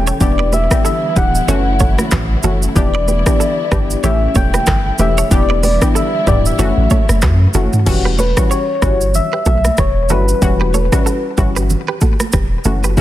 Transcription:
Already playing: E1 C#3 E3 G3 A3 C#4 E4 G4 G5
0.07 A4 C#5, shaker
0.20 E1 D3 E3 G3 B3 D4 E4 G4 D5, kick, low conga, shaker
0.39 B4 D5, high conga
0.52 G4 B4 E5, high conga, shaker
0.71 E3 B3 D4 G4, kick, cross-stick, shaker
0.85 E4 A4 E5, shaker
1.16 D1 E3 B3 D4 G4 B4 F#5, kick, shaker
1.35 shaker
1.48 F#1 C#3 E3 F#3 A3 C#4 F#4 A4 C#5, low conga, shaker
1.80 A4 C#5, kick, high conga, shaker
1.99 cross-stick, high conga, shaker
2.11 A1 F#4 B4, kick, cross-stick, clap, low conga, shaker
2.43 F#1 E3 A3 C#4 F#4 A4, high conga, low conga, shaker
2.63 shaker
2.75 E1 D3 E3 G3 B3 D4 E4 G4 D5, kick, low conga, shaker
2.95 B4 D5, high conga
3.08 G4 B4, high conga, shaker
3.26 E3 B3 D4 G4, kick, cross-stick, shaker
3.40 E4 A4, shaker
3.71 G1 E3 B3 D4 G4 B4, kick, cross-stick, shaker
3.90 shaker
4.03 A1 C#3 E3 A3 C#4 E4 G4 A4 C#5 E5, low conga, shaker
4.35 E1 A4 C#5 G5, kick, high conga, shaker
4.54 G4 B4, cross-stick, high conga, shaker
4.67 G1 E4 A4, kick, cross-stick, clap, low conga, shaker
4.98 E1 E3 A3 C#4 G4 B4 E5, high conga, low conga, shaker
5.18 A4 C#5, shaker
5.31 E1 D3 E3 G3 B3 D4 E4 G4 D5, kick, low conga, shaker
5.50 B4 D5, high conga
5.63 G4 B4 D5, open hi-hat, high conga, shaker
5.81 E3 B3 D4 G4, kick, cross-stick, shaker
5.95 E4 A4 E5, shaker
6.27 D1 E3 B3 D4 G4 B4 D5, kick, mid tom, shaker
6.46 E5, shaker
6.59 F#1 C#3 E3 F#3 A3 C#4 F#4 A4 C#5, low conga, shaker
6.77 A1
6.90 A4 C#5, kick, high conga, shaker
7.09 F#1, cross-stick, high conga, shaker
7.22 F#2 F#4 B4, kick, cross-stick, clap, low conga, shaker
7.54 F#1 E3 A3 C#4 F#4 A4, high conga, low conga, shaker
7.73 mid tom, shaker
7.86 E1 E3 G3 C#4 F#4, kick, crash, low conga, shaker
8.05 G4 B4, high conga
8.18 A4 B4 C#5, high conga, shaker
8.37 E3 G3 C#4 F#4, kick, cross-stick, shaker
8.51 G4 C#5, shaker
8.82 G1 E3 G3 C#4 F#4, kick, cross-stick, shaker
9.01 shaker
9.14 E5, low conga, shaker
9.33 G4 B4
9.46 B1 F#4 A4 E5, kick, high conga, shaker
9.65 cross-stick, high conga, shaker
9.77 E1 G4 B4 C#5, kick, cross-stick, low conga, shaker
10.09 G1 E3 G3 C#4 F#4 A4 B4, high conga, low conga, shaker
10.29 shaker
10.42 E1 E3 G3 C#4 F#4, kick, low conga, shaker
10.61 G4 B4, high conga
10.74 A4 C#5, high conga, shaker
10.92 E3 G3 C#4 F#4, kick, cross-stick, shaker
11.06 F#4 A4, shaker
11.37 G1 E3 G3 C#4 E4 F#4 G4, kick, shaker
11.56 G4 B4, shaker
11.70 low conga, shaker
11.88 G4 B4
12.01 F#4 A4, kick, high conga, shaker
12.20 cross-stick, high conga, shaker
12.33 E1 G4 B4, kick, cross-stick, low conga, shaker
12.64 F#1 E3 A3 C#4 F#4 A4, high conga, low conga, shaker
12.84 G4 B4, shaker
12.97 E3 A3 C#4 F#4, kick, low conga, shaker

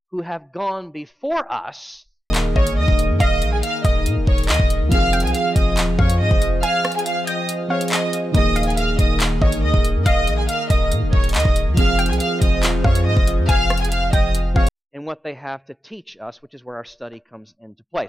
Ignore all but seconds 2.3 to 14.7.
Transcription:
Already playing: D#1 D#3 A#3 D#4 G#4 A#4 F5
2.34 clap, closed hi-hat
2.56 G1 C#5 D#5 C#6, kick
2.67 closed hi-hat
2.77 D#2 D#5 D#6
2.88 D#1, kick
2.99 closed hi-hat
3.10 G2
3.20 D#1 D#5 F5 D#6, kick, closed hi-hat
3.42 A#1, closed hi-hat
3.52 G#4 G#5
3.63 F5 F6, closed hi-hat
3.85 D#1 D#5 D#6, kick, closed hi-hat
4.06 A#2, closed hi-hat
4.17 D#1
4.27 D#1 C#5 C#6, kick
4.38 closed hi-hat
4.43 closed hi-hat
4.49 D#2 D#5 D#6, clap, closed hi-hat
4.54 closed hi-hat
4.60 D#1, kick
4.70 closed hi-hat
4.81 D#2
4.89 F1 F3 C4 F4 C5 F5 F6, kick, closed hi-hat
4.95 G#4
5.13 G5, closed hi-hat
5.20 C2 G#5, closed hi-hat
5.25 G#4, closed hi-hat
5.35 F5 F6, closed hi-hat
5.56 F1 D#5 D#6, kick, closed hi-hat
5.77 D#1, clap, closed hi-hat
5.88 F1
5.99 F2 C#5 F5 C#6, kick
6.10 closed hi-hat
6.20 G#2 D#5 D#6
6.31 F1, kick
6.42 closed hi-hat
6.63 F5 G#5 F6, closed hi-hat
6.85 cross-stick, closed hi-hat
6.92 G#5, closed hi-hat
6.96 G#4, closed hi-hat
7.06 F5 F6, closed hi-hat
7.27 D#5 G5 D#6, closed hi-hat
7.49 closed hi-hat
7.68 F3 C4 G#4 C#5 F5 C#6
7.81 closed hi-hat
7.88 D#5, clap, closed hi-hat
7.92 D#6, closed hi-hat
8.13 closed hi-hat
8.32 D#1 D#3 A#3 D#4 G#4 A#4 D#5 D#6, kick, closed hi-hat
8.38 G#4
8.56 F5, closed hi-hat
8.63 G#5, closed hi-hat
8.67 G#4, closed hi-hat
8.77 F5 F6, closed hi-hat
8.99 D#1 D#5 D#6, kick, closed hi-hat
9.20 clap, closed hi-hat
9.42 G1 C#5 D#5 C#6, kick
9.52 closed hi-hat
9.63 D#2 D#5 D#6
9.74 D#1, kick
9.85 closed hi-hat
9.95 G2
10.06 D#1 D#5 F5 D#6, kick, closed hi-hat
10.27 A#1, closed hi-hat
10.38 G#4 G#5
10.49 F5 F6, closed hi-hat
10.70 D#1 D#5 D#6, kick, closed hi-hat
10.92 A#2, closed hi-hat
11.02 D#1
11.13 D#1 C#5 C#6, kick
11.24 closed hi-hat
11.29 closed hi-hat
11.34 D#2 D#5 D#6, clap, closed hi-hat
11.40 closed hi-hat
11.45 D#1, kick
11.56 closed hi-hat
11.67 D#2
11.74 F1 F3 C4 F4 C5 F5 F6, kick, closed hi-hat
11.80 G#4
11.99 G5, closed hi-hat
12.06 C2 G#5, closed hi-hat
12.10 G#4, closed hi-hat
12.20 F5 F6, closed hi-hat
12.41 F1 D#5 D#6, kick, closed hi-hat
12.63 D#1, clap, closed hi-hat
12.74 F1
12.84 F2 C#5 F5 C#6, kick
12.95 closed hi-hat
13.06 G#2 D#5 D#6
13.17 F1, kick
13.27 closed hi-hat
13.38 F2
13.49 F1 F5 G#5 F6, kick, closed hi-hat
13.70 cross-stick, closed hi-hat
13.77 G#5, closed hi-hat
13.82 G#4, closed hi-hat
13.92 F5 F6, closed hi-hat
14.13 F1 D#5 G5 D#6, kick, closed hi-hat
14.35 closed hi-hat
14.54 F1 F3 C4 G#4 C#5 F5 C#6, kick

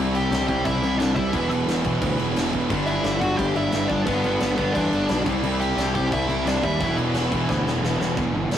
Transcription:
Already playing: C2 C3 G3 C4 E4
0.15 G4 G5, crash
0.31 C2 C3 G3 C4, snare, crash
0.48 C2 G4 G5, kick, crash
0.64 C2 E4 E5, kick, crash
0.81 C2 C3 G3 C4, crash
0.98 C2 D4 D5, snare, crash
1.15 C2 E4 E5, kick, crash
1.32 E1 E2 B2 E3 G3 B3 E4, kick, crash
1.49 E1, crash
1.67 E1, snare, crash
1.83 E1 E2 B2 E3, kick, crash
2.01 D2, kick, crash
2.19 E1, crash
2.35 E1 E2 B2 E3, snare, crash
2.53 E1, kick, crash
2.69 G1 G2 D3 G3 B3 D4, kick, crash
2.87 E4 E5, crash
3.04 G1, snare, crash
3.20 G1 G2 D3 G3 F#4 F#5, kick, crash
3.37 G1 G4 G5, kick, crash
3.54 G1 E4 E5, crash
3.72 G1 G2 D3 G3, snare, crash
3.88 G1 D4 D5, kick, crash
4.05 G1 G2 D3 G3 B3 D4 B4, kick, crash
4.24 G1, crash
4.40 G1, snare, crash
4.56 G1 D3 G3 B3 B4, kick, crash
4.61 G2
4.74 E2 D4 D5, kick, crash
4.92 G1, crash
5.09 B1 G2 D3 G3, snare, crash
5.26 C2 C3 G3 C4 E4, kick, crash
5.43 C2, crash
5.60 G4 G5, crash
5.76 C2 C3 G3 C4, snare, crash
5.94 C2 G4 G5, kick, crash
6.12 C2 E4 E5, kick, crash
6.29 C2 C3 G3 C4, crash
6.46 C2 D4 D5, snare, crash
6.63 D#2 E4 E5, kick, crash
6.80 E1 E2 B2 E3 G3 B3 E4, kick, crash
6.98 E1, crash
7.14 E1, snare, crash
7.32 E1 E2 B2 E3, kick, crash
7.49 D2, kick, snare
7.65 E1, snare
7.82 E1 E2 B2 E3, snare
7.99 E1, snare
8.17 E1 E2 B2 E3, kick, crash
8.33 G1 E2 B2 E3
8.50 E1 E2 B2 E3, snare, crash

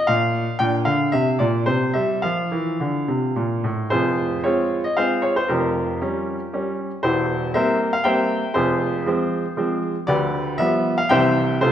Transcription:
0.07 A#2 F5
0.59 A#2 D4 G5
0.85 D3 F5
1.12 C3 E5
1.39 A#2 D5
1.66 C3 C5
1.94 G3 E5
2.22 F3 F4 F5
2.51 E3
2.80 D3
3.08 C3
3.36 A#2
3.64 A2
3.90 F1 F2 F4 G#4 C5
4.44 G#3 C4 F4 C#5
4.84 D#5
4.97 G#3 C4 F4 G#4 C5 F5
5.22 C#5
5.36 C5
5.48 F1 F2 F4 G4 A#4
6.02 G3 C#4
6.53 G3 C#4
7.03 E1 E2 E4 G4 C5
7.54 G3 A#3 C4 A#4 C5 E5
7.93 F5
8.04 G3 A#3 C4 C5 E5 G5
8.54 F1 F2 F4 G#4 C5
9.06 F3 G#3 C4
9.57 F3 G#3 C4
10.07 D2 D3 G4 B4 D5
10.58 F3 G3 B3 E5
10.98 F5
11.09 C2 C3 E3 G3 C4 C5 E5 G5
11.61 C2 C3 F4 A4 C5

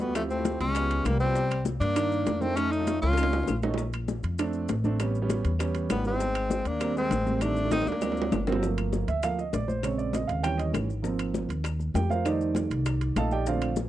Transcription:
Already playing: D2
0.00 G3 A3 B3 F#4, high bongo, high conga, maracas
0.15 F3 A3 C4 E4 F4 G4, high bongo, high conga, high timbale, claves, maracas
0.30 A3 C4, high conga, maracas
0.38 C4 E4 F4 G4
0.45 high bongo, high conga, high timbale, maracas
0.60 C#2 G#3 C#4, high bongo, high timbale, maracas
0.75 B3 F4 G4, high bongo, high conga, high timbale, claves, maracas
0.90 high bongo, high conga, high timbale, maracas
1.05 C2 G3 A#3, high bongo, low bongo, high conga, high timbale, claves, maracas
1.20 G3 B3 C4 F4 G4, high bongo, high conga, maracas
1.27 B3 F4 G4
1.35 high bongo, high conga, maracas
1.50 high conga, high timbale, claves, maracas
1.65 high bongo, high conga, maracas
1.80 G2 A#3 D4, high bongo, high conga, high timbale, maracas
1.96 D#3 A#3 D4, high bongo, high conga, high timbale, claves, maracas
2.11 high bongo, high conga, maracas
2.26 high bongo, low bongo, high conga, high timbale, low timbale, maracas
2.41 A3 A#3 C4 D4 D#4, high bongo, high conga, maracas
2.56 A3 C#4 D#4, high bongo, high conga, high timbale, claves, maracas
2.71 A3 D#4, high conga, maracas
2.80 A3 C#4 F4
2.87 high bongo, high conga, high timbale, maracas
3.02 C#2 C#4 F4, high bongo, high timbale, maracas
3.13 high timbale
3.17 A3 C#4 D#4, high bongo, high conga, claves, maracas
3.23 high timbale
3.33 high conga, low timbale, maracas
3.43 low timbale
3.48 A#1, high bongo, low bongo, high conga, claves, maracas
3.63 A3 C#4 D#4, high bongo, high conga, low timbale, maracas
3.71 A3 C#4 D#4, low timbale
3.78 high bongo, high conga, maracas
3.93 high conga, high timbale, claves, maracas
4.08 high bongo, high conga, maracas
4.23 F2, high bongo, high conga, high timbale, maracas
4.38 A3 C4 D4, high bongo, high conga, high timbale, claves, maracas
4.53 high bongo, high conga, maracas
4.68 A1, high bongo, low bongo, high conga, high timbale, maracas
4.84 A3 C4 D4, high bongo, high conga, maracas
4.99 G3 B3 C#4, high bongo, high conga, high timbale, claves, maracas
5.14 high conga, maracas
5.22 G3 B3 C#4
5.30 high bongo, high conga, high timbale, maracas
5.45 E2, high bongo, high timbale, maracas
5.59 G3 B3 C#4, high bongo, high conga, high timbale, claves, maracas
5.75 high bongo, high conga, high timbale, maracas
5.90 G#1 G3 B3, high bongo, low bongo, high conga, high timbale, low timbale, claves, maracas
6.05 G3 G#3 B3 C4 C#4, high bongo, high conga, maracas
6.12 G3 B3 E4
6.20 high bongo, high conga, maracas
6.35 high conga, high timbale, claves, maracas
6.50 high bongo, high conga, maracas
6.65 D#2 A#3 D4, high bongo, high conga, high timbale, maracas
6.80 G3 A#3 C4, high bongo, high conga, high timbale, claves, maracas
6.96 G#3 C4, high bongo, high conga, maracas
7.11 A1, high bongo, low bongo, high conga, high timbale, maracas
7.26 G3 A#3 C4, high bongo, high conga, maracas
7.34 G#3 C4
7.41 D#3 G3 A3 C4 D4, high bongo, high conga, high timbale, claves, maracas
7.56 high conga, maracas
7.65 D#3 G3 A3
7.71 C4 D#4, high bongo, high conga, high timbale, maracas
7.82 high timbale
7.86 D2 A#3 D4, high bongo, maracas
7.92 high timbale
8.01 F#3 A#3 C4, high conga, low timbale, claves, maracas
8.12 low timbale
8.17 high conga, maracas
8.22 low timbale
8.32 G1, low bongo, high conga, low timbale, claves, maracas
8.47 F#3 A#3 C4, low bongo, high conga, maracas
8.52 F#3 A#3 C4, low timbale
8.62 F3 A3 A#3, high bongo, high conga, maracas
8.77 high conga, high timbale, claves, maracas
8.93 high bongo, high conga, maracas
9.08 D2 E5, high bongo, high conga, high timbale, maracas
9.23 F3 A3 A#3 F5, high bongo, high conga, high timbale, claves, maracas
9.38 D#5, high bongo, high conga, maracas
9.53 A#1 D5, high bongo, low bongo, high conga, high timbale, maracas
9.68 C5, high bongo, high conga, maracas
9.82 C#3 G#3 C4 C#5, high bongo, high conga, high timbale, claves, maracas
9.98 D5, high conga, maracas
10.13 D#5, high bongo, high conga, high timbale, maracas
10.28 D#2 F5, high bongo, high timbale, maracas
10.42 E3 G3 C#4 G5, high bongo, high conga, high timbale, claves, maracas
10.58 D#5, high bongo, high conga, high timbale, maracas
10.73 G#1, high bongo, low bongo, high conga, high timbale, claves, maracas
10.89 high bongo, high conga, maracas
11.02 F3 A#3 C4, high bongo, high conga, maracas
11.19 high conga, high timbale, claves, maracas
11.34 high bongo, high conga, maracas
11.49 D#2, high bongo, high conga, high timbale, maracas
11.64 high bongo, high conga, high timbale, claves, maracas
11.79 high bongo, high conga, maracas
11.94 F2 G4 G5, high bongo, low bongo, high conga, high timbale, low timbale, maracas
12.10 F4 A#4 C5 F5, high bongo, high conga, maracas
12.25 D#3 G3 A3 D#4 A4 C5 D5 D#5, high bongo, high conga, high timbale, claves, maracas
12.40 high conga, maracas
12.55 high bongo, high conga, high timbale, maracas
12.70 C2, high bongo, high timbale, maracas
12.86 high bongo, high conga, high timbale, claves, maracas
13.01 high bongo, high conga, high timbale, maracas
13.16 A#1 A4 D#5 F5 A5, high bongo, low bongo, high conga, high timbale, claves, maracas
13.31 G4 D5 D#5 G5, high bongo, high conga, maracas
13.46 D3 A3 C4 F4 C5 D5 F5, high bongo, high conga, maracas
13.61 high conga, high timbale, claves, maracas
13.76 high bongo, high conga, maracas

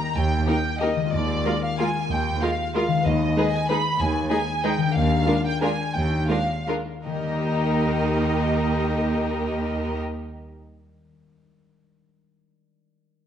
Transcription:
Already playing: D#3 G3 D#4 G4 A#4 D#5 A#5
0.16 D#2 G5
0.47 A#3 D#4 G4 A#4 G5
0.81 A#3 D#4 G4 A#4 D#5
0.96 D#3
1.00 G#3
1.05 F4
1.09 A#4
1.14 D#2 D5
1.45 G#3 F4 A#4
1.64 F5
1.79 G#3 F4 A#4 G#5
2.10 D#2 G5
2.42 G#3 F4 A#4 F5
2.74 G#3 F4 A#4 F5
2.87 D#3
2.92 G#3
2.97 D#4
3.01 B4 D#5
3.05 D#2
3.36 G#3 D#4 G#4 B4
3.53 G#5
3.69 G#3 D#4 G#4 B4 B5
4.00 D#2 G#5
4.30 G#3 D#4 G#4 B4 G#5
4.64 G#3 D#4 G#4 B4 G5
4.77 D#3
4.82 G#3
4.86 D4
4.91 A#4
4.96 D#2 F5
5.27 G#3 D4 F4 A#4
5.46 G5
5.61 G#3 D4 F4 A#4 G#5
5.95 D#2 G5
6.29 G#3 D4 F4 A#4 F5
6.67 G#3 D4 F4 A#4
7.05 D#2 D#3 A#3 D#4 G4 A#4 D#5
7.13 G3
7.20 D#4
7.27 A#4
7.34 D#5

